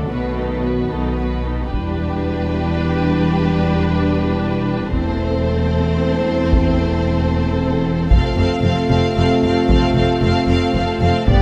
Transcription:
Already playing: trombone section F#3, french horn section A3
0.08 double bass section B1, cello section B2, trombone section D#3, viola section B3, violin section F#4 B4, french horn section F#4
0.36 viola section D#4, violin section A4 B4
0.63 viola section B3, violin section F#4 B4
0.90 double bass section B1, cello section B2, viola section D#4, violin section A4 B4
1.17 viola section B3, violin section F#4 B4
1.44 viola section D#4, violin section A4 B4
1.71 double bass section E1, cello section E2, trombone section E3 G3, french horn section D4 E4, viola section D4, violin section G4 B4, taiko
4.92 double bass section E1, cello section E2, trombone section E3 A3, french horn section C4 E4, viola section C4, violin section A4 C5, taiko
6.52 taiko
8.10 double bass section F1, cello section F2, trombone section C3 A3, french horn section C4 F4, viola section C4, violin section A4 F5, taiko
8.37 double bass section F1, cello section F2, viola section C4, violin section A4 F5
8.63 double bass section F1, cello section F2, viola section C4, violin section A4 F5
8.89 double bass section F1, cello section F2, viola section C4, violin section A4 F5
9.16 double bass section F1, cello section F2, viola section C4, violin section A4 F5
9.42 double bass section F1, cello section F2, viola section C4, violin section A4 F5
9.69 double bass section F1, cello section F2, viola section C4, violin section A4 F5, taiko
9.95 double bass section F1, cello section F2, viola section C4, violin section A4 F5
10.21 double bass section F1, cello section F2, viola section C4, violin section A4 F5
10.48 double bass section F1, cello section F2, viola section C4, violin section A4 F5
10.75 double bass section F1, cello section F2, viola section C4, violin section A4 F5
11.01 double bass section F1, cello section F2, viola section C4, violin section A4 F5
11.27 double bass section G1, cello section G2, trombone section D3 G3, viola section B3, french horn section B3 G4, violin section G4 D5, taiko

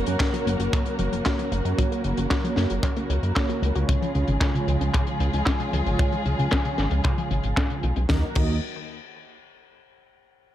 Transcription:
Already playing: string section C#3 F#3 A#3 F#4 A#4, analog polysynth A#3 C#4 F#4 C#5
0.06 analog synth bass F#2, synth arpeggio sound F#3, closed hi-hat
0.20 synth arpeggio sound F#4, kick, snare, clap, closed hi-hat
0.33 synth arpeggio sound F#3, analog polysynth A#3 C#4 F#4 C#5, closed hi-hat
0.47 analog synth bass F#1, synth arpeggio sound A#3, closed hi-hat
0.60 analog synth bass F#1, synth arpeggio sound F#4, closed hi-hat
0.73 synth arpeggio sound F#3, kick, clap, closed hi-hat
0.86 analog polysynth A#3 C#4 F#4 C#5, synth arpeggio sound A#3, closed hi-hat
0.99 analog synth bass F#1, synth arpeggio sound F#3, closed hi-hat
1.12 analog synth bass F#1, synth arpeggio sound F#3, closed hi-hat
1.25 analog polysynth A#3 C#4 F#4 C#5, synth arpeggio sound F#4, kick, snare, clap, closed hi-hat
1.39 synth arpeggio sound F#3, closed hi-hat
1.52 analog synth bass F#1, synth arpeggio sound A#3, closed hi-hat
1.65 analog synth bass F#2, analog polysynth A#3 C#4 F#4 C#5, synth arpeggio sound F#4, closed hi-hat
1.78 synth arpeggio sound F#3, kick, closed hi-hat
1.91 synth arpeggio sound A#3, closed hi-hat
2.04 analog synth bass F#1, synth arpeggio sound F#3, analog polysynth A#3 C#4 F#4 C#5, closed hi-hat
2.17 analog synth bass F#1, synth arpeggio sound F#3, closed hi-hat
2.30 synth arpeggio sound F#4, kick, snare, clap, closed hi-hat
2.44 synth arpeggio sound F#3, analog polysynth A#3 C#4 F#4 C#5, closed hi-hat
2.56 analog synth bass F#2, synth arpeggio sound A#3, snare, closed hi-hat
2.70 analog synth bass F#1, synth arpeggio sound F#4, closed hi-hat
2.83 synth arpeggio sound F#3, kick, clap, closed hi-hat
2.96 analog polysynth A#3 C#4 F#4 C#5, synth arpeggio sound A#3, closed hi-hat
3.10 analog synth bass C#2, synth arpeggio sound F#3, closed hi-hat
3.23 analog synth bass F#2, synth arpeggio sound F#3, closed hi-hat
3.36 analog polysynth A#3 C#4 F#4 C#5, synth arpeggio sound F#4, kick, snare, clap, closed hi-hat
3.49 synth arpeggio sound F#3, closed hi-hat
3.62 analog synth bass C#2, synth arpeggio sound A#3, closed hi-hat
3.75 analog synth bass C#2, analog polysynth C#3 G#3 C#4 F4 C#5, synth arpeggio sound F#4, closed hi-hat
3.89 synth arpeggio sound C#3, string section F3 G#3 F4 G#4, kick, closed hi-hat
4.02 synth arpeggio sound F3, closed hi-hat
4.15 analog synth bass C#2, analog polysynth C#3 G#3 C#4 F4 C#5, synth arpeggio sound C#3, closed hi-hat
4.28 analog synth bass G#1, synth arpeggio sound C#3, closed hi-hat
4.41 synth arpeggio sound C#4, kick, snare, clap, closed hi-hat
4.55 analog polysynth C#3 G#3 C#4 F4 C#5, synth arpeggio sound C#3, closed hi-hat
4.68 analog synth bass C#2, synth arpeggio sound F3, closed hi-hat
4.81 analog synth bass C#2, synth arpeggio sound C#4, closed hi-hat
4.94 synth arpeggio sound C#3, kick, clap, closed hi-hat
5.07 analog polysynth C#3 G#3 C#4 F4 C#5, synth arpeggio sound F3, closed hi-hat
5.20 analog synth bass C#2, synth arpeggio sound C#3, closed hi-hat
5.33 analog synth bass C#2, synth arpeggio sound C#3, closed hi-hat
5.46 analog polysynth C#3 G#3 C#4 F4 C#5, synth arpeggio sound C#4, kick, snare, clap, closed hi-hat
5.60 synth arpeggio sound C#3, closed hi-hat
5.73 analog synth bass C#2, synth arpeggio sound F3, closed hi-hat
5.86 analog synth bass G#1, analog polysynth C#3 G#3 C#4 F4 C#5, synth arpeggio sound C#4, closed hi-hat
5.99 synth arpeggio sound C#3, kick, closed hi-hat
6.12 synth arpeggio sound F3, closed hi-hat
6.25 analog synth bass C#2, analog polysynth C#3 G#3 C#4 F4 C#5, synth arpeggio sound C#3, closed hi-hat
6.39 analog synth bass C#2, synth arpeggio sound C#3, closed hi-hat
6.51 synth arpeggio sound C#4, kick, snare, clap, closed hi-hat
6.65 synth arpeggio sound C#3, analog polysynth C#3 G#3 C#4 F4 C#5, closed hi-hat
6.78 analog synth bass G#1, synth arpeggio sound F3, snare, closed hi-hat
6.91 analog synth bass C#2, synth arpeggio sound C#4, closed hi-hat
7.04 synth arpeggio sound C#3, kick, clap, closed hi-hat
7.18 analog polysynth C#3 G#3 C#4 F4 C#5, synth arpeggio sound F3, closed hi-hat
7.31 analog synth bass G#1, synth arpeggio sound C#3, closed hi-hat
7.43 analog synth bass G#1, synth arpeggio sound C#3, closed hi-hat
7.57 synth arpeggio sound C#4, kick, snare, clap, closed hi-hat
7.70 analog polysynth C#3 G#3 C#4 F4 B4, synth arpeggio sound C#3, closed hi-hat
7.83 analog synth bass B1, synth arpeggio sound F3, closed hi-hat
7.96 analog synth bass B1, synth arpeggio sound C#4, closed hi-hat
8.09 analog synth bass D#2, string section D#3 F#3 A#3 F#4 A#4, synth arpeggio sound D#3, analog polysynth A#3 D#4 F#4 D#5, kick, snare
8.35 analog synth bass D#2, synth arpeggio sound D#3, analog polysynth A#3 D#4 F#4 D#5, kick, crash

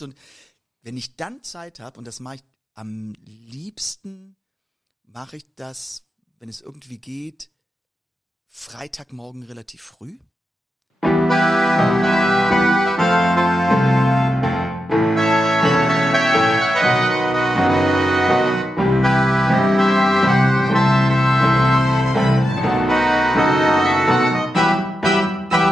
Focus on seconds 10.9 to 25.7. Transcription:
11.03 grand piano E2 E3 G3 B3 G4, upright bass E2, bandoneon G3 B3 E4
11.30 bandoneon E4 G4 B4
11.76 grand piano B1 B2 E3 G3 B3, upright bass B1, bandoneon G3 B3 E4 D#5
11.80 grand piano G4
12.02 bandoneon G4 B4 E5
12.50 upright bass E2, grand piano E2 E3 G3 B3 G4, bandoneon G3 B3 E4 B4 F#5
12.86 bandoneon E5
12.97 upright bass F2, grand piano F2 F3 A3 C4 A4, bandoneon A3 C4 F4 A4 C5 F5
13.35 bandoneon F4 A4 C5
13.68 upright bass C2, grand piano C2 C3 F3 A3 C4 A4, bandoneon A3 C4 F4
14.42 upright bass F2, grand piano F2 F3 A3 C4 A4, bandoneon A3 C4 F4
14.89 upright bass A1, grand piano A1 A2 E3 A3 C#4 A4, bandoneon A3 C#4 E4
15.16 bandoneon A4 C#5 E5
15.62 upright bass E1, grand piano E1 E2 E3 A3 C#4 A4, bandoneon A3 C#4 E4 B5
15.89 bandoneon C#5 E5 A5
16.14 bandoneon C#5 E5 G5
16.34 grand piano A1 A2 E3 A3 C#4 A4, upright bass A1, bandoneon A3 C#4 E4
16.61 bandoneon F#5
16.68 bandoneon G5
16.75 bandoneon B4 D#5 F#5
16.80 grand piano B1 B2 D#3 F#3 B3, upright bass B1, bandoneon B3 D#4 F#4
16.85 grand piano F#4
17.09 bandoneon F#5
17.33 bandoneon F#4 B4 D#5
17.53 grand piano F#1 F#2 D#3 F#3 B3, upright bass F#1, bandoneon B3 D#4 F#4
17.58 grand piano F#4
17.68 bandoneon F#4 B4 D#5
18.28 upright bass B1, grand piano B1 B2 D#3 F#3 B3 F#4, bandoneon B3 D#4 F#4
18.77 upright bass C2, grand piano C2 C3 E3 G3 C4 G4, bandoneon C4 E4 G4
19.03 bandoneon E4 G4 B4
19.47 grand piano G1 G2 E3 G3 C4, upright bass G1, bandoneon C4 E4 G4
19.52 grand piano G4, bandoneon D#5
19.77 bandoneon G4 C5 E5
20.22 grand piano C2 C3 E3 G3 C4 G4, upright bass C2, bandoneon C4 E4 G4
20.27 bandoneon C5 F#5
20.53 grand piano A1, upright bass A1
20.58 grand piano A#1, upright bass A#1, bandoneon G5
20.65 grand piano B1 E3, upright bass B1
20.69 grand piano C2 C3 A3 C4 A4, upright bass C2, bandoneon C4 E4 A4
20.74 bandoneon C5 E5 A5
21.09 bandoneon A4 C5 E5
21.40 grand piano C2 C3 E3 A3 C4 A4, upright bass C2, bandoneon C4 E4 A4
21.69 violin section C6
21.92 violin section B5
22.04 violin section C6
22.14 grand piano C2 C3 E3 A3 C4 A4, upright bass C2, bandoneon C4 E4 A4, violin section B5
22.41 upright bass G#1, violin section A5
22.46 grand piano G#1
22.50 grand piano A1, upright bass A1
22.57 grand piano A#1, upright bass A#1
22.62 grand piano B1 B2 D#3 A3 B3, upright bass B1, bandoneon B3 D#4 A4
22.66 grand piano F#4
22.89 bandoneon D#4 F#4 B4
23.33 grand piano F#1 F#2 D#3 A3 B3, upright bass F#1, bandoneon B3 D#4 A4
23.37 bandoneon F#4 D#5, grand piano F#4
23.84 bandoneon E5
24.07 upright bass B1, grand piano B1 B2 D#3 A3 B3 F#4, bandoneon B3 D#4 A4 F#5
24.34 bandoneon D#5
24.55 upright bass E2, grand piano E3 F#3 G3, bandoneon E4 F#4 G4 B4 E5, violin section G5 B5 E6
25.03 upright bass E2, grand piano E3 F#3 G3, bandoneon E4 F#4 G4 B4 E5, violin section G5 B5 E6
25.51 upright bass E2, grand piano E3 F#3 G3, bandoneon E4 F#4 G4 B4 E5, violin section G5 B5 E6

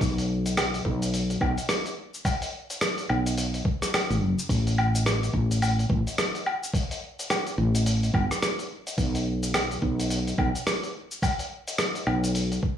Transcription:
0.01 fretless electric bass B1, kick, open hi-hat, cabasa
0.18 open hi-hat, cabasa
0.46 open hi-hat, cabasa
0.57 cross-stick, open hi-hat, cabasa, low woodblock
0.74 open hi-hat, cabasa
0.85 fretless electric bass B1, kick
1.02 open hi-hat, cabasa
1.14 open hi-hat, cabasa
1.30 open hi-hat, cabasa
1.41 fretless electric bass B1, kick, low woodblock
1.58 open hi-hat, cabasa
1.69 cross-stick, open hi-hat, cabasa
1.86 open hi-hat, cabasa
2.14 cabasa
2.25 kick, open hi-hat, cabasa, low woodblock
2.42 open hi-hat, cabasa
2.70 open hi-hat, cabasa
2.81 cross-stick, open hi-hat, cabasa
2.98 open hi-hat, cabasa
3.09 fretless electric bass B1, low woodblock
3.26 open hi-hat, cabasa
3.38 open hi-hat, cabasa
3.54 open hi-hat, cabasa
3.65 kick
3.82 cross-stick, open hi-hat, cabasa
3.94 cross-stick, open hi-hat, cabasa, low woodblock
4.10 fretless electric bass A1, open hi-hat, cabasa
4.22 fretless electric bass F#1
4.39 cabasa
4.49 fretless electric bass A1, kick, open hi-hat, cabasa
4.67 open hi-hat, cabasa
4.78 low woodblock
4.95 open hi-hat, cabasa
5.06 cross-stick, open hi-hat, cabasa
5.23 open hi-hat, cabasa
5.33 fretless electric bass A1, kick
5.51 open hi-hat, cabasa
5.62 open hi-hat, cabasa, low woodblock
5.79 open hi-hat, cabasa
5.90 fretless electric bass A1, kick
6.07 open hi-hat, cabasa
6.18 cross-stick, open hi-hat, cabasa
6.35 open hi-hat, cabasa
6.46 low woodblock
6.64 cabasa
6.74 kick, open hi-hat, cabasa
6.91 open hi-hat, cabasa
7.19 open hi-hat, cabasa
7.30 cross-stick, open hi-hat, cabasa, low woodblock
7.47 open hi-hat, cabasa
7.58 fretless electric bass A1
7.75 open hi-hat, cabasa
7.86 open hi-hat, cabasa
8.03 open hi-hat, cabasa
8.14 fretless electric bass G1, kick, low woodblock
8.31 cross-stick, open hi-hat, cabasa
8.43 cross-stick, open hi-hat, cabasa
8.59 open hi-hat, cabasa
8.87 open hi-hat, cabasa
8.98 fretless electric bass B1, kick, open hi-hat, cabasa
9.15 open hi-hat, cabasa
9.43 open hi-hat, cabasa
9.54 cross-stick, open hi-hat, cabasa, low woodblock
9.71 open hi-hat, cabasa
9.82 fretless electric bass B1, kick
10.00 open hi-hat, cabasa
10.10 open hi-hat, cabasa
10.27 open hi-hat, cabasa
10.38 fretless electric bass B1, kick, low woodblock
10.55 open hi-hat, cabasa
10.67 cross-stick, open hi-hat, cabasa
10.83 open hi-hat, cabasa
11.12 cabasa
11.22 kick, open hi-hat, cabasa, low woodblock
11.39 open hi-hat, cabasa
11.68 open hi-hat, cabasa
11.78 cross-stick, open hi-hat, cabasa
11.95 open hi-hat, cabasa
12.07 fretless electric bass B1, low woodblock
12.24 open hi-hat, cabasa
12.35 open hi-hat, cabasa
12.52 open hi-hat, cabasa
12.63 kick

